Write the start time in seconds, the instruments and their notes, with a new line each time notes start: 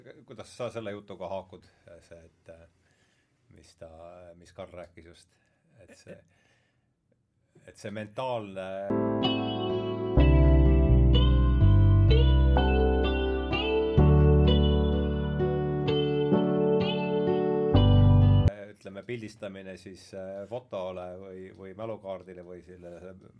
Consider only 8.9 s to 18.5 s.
Already playing: fingered electric bass A1, steel-string acoustic guitar A2 G3 C4 E4, grand piano G3 A3 C4 E4
9.21 steel-string acoustic guitar C4, clean electric guitar F#4
9.70 steel-string acoustic guitar E4
10.16 fingered electric bass C2, grand piano D3 G3 C4 D4 E4, clean electric guitar E4
10.65 steel-string acoustic guitar G3
10.89 fingered electric bass B1
11.13 steel-string acoustic guitar D4, clean electric guitar C5
11.61 fingered electric bass G1, steel-string acoustic guitar E4
12.08 fingered electric bass C2, steel-string acoustic guitar D4, clean electric guitar B4
12.56 grand piano G3 C4 D4 F#5, steel-string acoustic guitar G3, clean electric guitar A4
13.03 steel-string acoustic guitar D4, clean electric guitar G4
13.51 steel-string acoustic guitar E4, clean electric guitar A4
13.97 fingered electric bass D2, steel-string acoustic guitar D3, grand piano D3 F#3 A3 D4 F#4
14.45 steel-string acoustic guitar A3, clean electric guitar B4
14.92 steel-string acoustic guitar D4
15.39 steel-string acoustic guitar F#4
15.86 steel-string acoustic guitar D4, clean electric guitar A4
16.32 grand piano F#3 A3 D4 A4, steel-string acoustic guitar A3
16.80 steel-string acoustic guitar D4, clean electric guitar A4
17.27 steel-string acoustic guitar F#4
17.73 fingered electric bass G1, grand piano B2 D3 G3 B3 D4 G4, clean electric guitar B4
18.22 steel-string acoustic guitar B3
18.45 fingered electric bass F#1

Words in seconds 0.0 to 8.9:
kuidas sa selle jutuga haakud, see, et mis ta, mis Karl rääkis just et see, et see mentaalne,